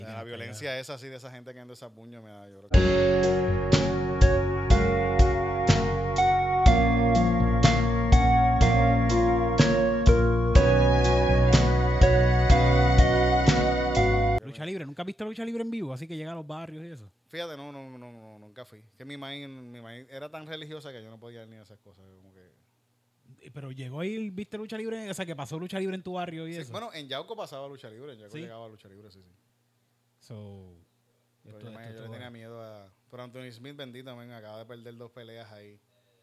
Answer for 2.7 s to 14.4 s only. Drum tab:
CC |x-------|--------|--------|
HH |-xxxxxxx|xxxxxxxx|xxxxxxxx|
SD |--o---o-|--o---o-|--o---o-|
BD |o--ooo--|o--oo--o|o--ooo--|